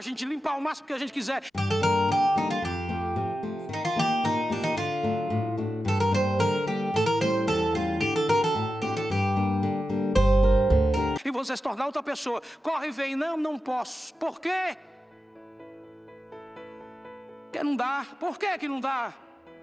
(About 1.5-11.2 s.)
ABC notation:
X:1
M:2/4
L:1/16
Q:1/4=111
K:Gm
V:1 name="Bouzouki"
G A B2 G2 E F | G6 z2 | E F G2 E2 D E | F6 z2 |
A B c2 B2 G2 | A B c2 A2 F2 | G A B A3 G A | G6 z2 |
c6 B2 |]
V:2 name="Nylon-string guitar"
G,,2 [G,B,D]2 D,2 [G,B,D]2 | F,,2 [F,A,C]2 C,2 [F,A,C]2 | E,2 [B,EG]2 B,,2 [B,EG]2 | D,2 [^F,A,D]2 A,,2 [A,D^F]2 |
G,,2 [G,B,D]2 D,2 [G,B,D]2 | A,,2 [G,A,^C]2 =E,,2 [G,A,C]2 | D,2 [CD^F]2 A,,2 [CDF]2 | G,,2 [G,B,D]2 D,2 [G,B,D]2 |
G,2 [DGB]2 D,2 [DGB]2 |]
V:3 name="Upright bass" clef=bass
z8 | z8 | z8 | z8 |
z8 | z8 | z8 | z8 |
G,,,4 D,,4 |]